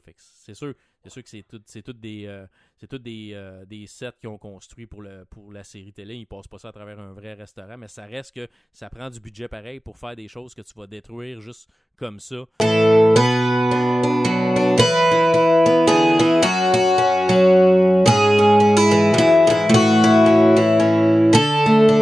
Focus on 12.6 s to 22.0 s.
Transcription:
12.60 13.13 A2 medium
12.60 13.16 E3 medium
12.60 13.15 A3 medium
12.60 13.14 E4 soft
12.60 13.16 A4 medium
13.16 14.80 B2 medium
13.16 14.78 B4 medium
13.71 14.02 D4 soft
14.03 14.55 D4 soft
14.25 14.76 F#3 medium
14.56 14.76 D4 soft
14.78 16.18 E3 medium
14.78 15.87 B4 loud
15.11 15.33 E4 soft
15.34 16.40 E4 soft
15.66 16.40 B3 medium
15.87 16.20 D3 medium
15.87 16.42 G#4 medium
16.19 16.42 E3 medium
16.42 18.05 F#2 medium
16.42 16.72 F#4 medium
16.74 18.06 F#4 medium
16.98 18.38 C#4 medium
17.29 18.04 F#3 medium
18.06 19.13 G#2 medium
18.06 19.71 G#4 loud
18.38 18.59 C#4 soft
18.60 18.77 C#4 soft
18.77 19.15 E4 soft
18.91 20.55 E3 medium
19.14 19.46 F#2 medium
19.18 19.49 E4 medium
19.47 19.69 G#2 medium
19.47 19.71 E4 medium
19.69 21.31 A2 medium
19.74 20.58 F#4 medium
20.04 21.35 E4 medium
20.26 20.78 C#4 medium
20.57 21.34 E3 medium
20.80 21.31 C#4 soft
21.33 22.01 D3 medium
21.33 22.01 A4 loud
21.66 22.01 A3 soft
21.89 22.01 D4 medium

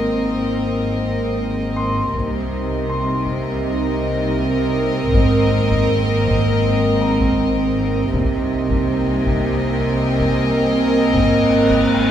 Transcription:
0.00 2.11 G#1 soft
0.00 2.10 G#2 soft
0.00 2.11 A#3 soft
0.00 2.10 C4 soft
0.00 2.10 A#4 soft
0.00 2.11 D#5 soft
1.76 2.88 C6 medium
2.14 5.11 C2 medium
2.14 5.10 C3 medium
2.14 7.96 A#3 medium
2.14 8.10 C4 medium
2.14 5.10 D#4 medium
2.14 8.10 A#4 medium
2.14 8.10 D#5 medium
2.14 taiko soft
2.89 5.10 C6 soft
3.27 taiko soft
5.14 8.10 G#1 medium
5.14 8.10 G#2 medium
5.14 7.96 C4 medium
5.14 taiko medium
5.70 taiko medium
6.27 taiko medium
7.02 9.23 A#5 medium
7.21 taiko medium
8.13 11.15 C2 medium
8.13 11.14 C3 medium
8.13 12.10 A#3 medium
8.13 12.10 C4 medium
8.13 11.09 D#4 medium
8.13 12.10 A#4 medium
8.13 12.10 D#5 medium
8.13 12.10 G5 soft
8.13 taiko medium
8.70 taiko medium
8.91 12.10 G#5 soft
9.27 taiko medium
10.20 taiko medium
11.14 12.10 G#1 soft
11.14 12.10 G#2 soft
11.14 12.10 C4 soft
11.14 taiko medium
11.14 reverse cymbal soft
11.70 taiko medium

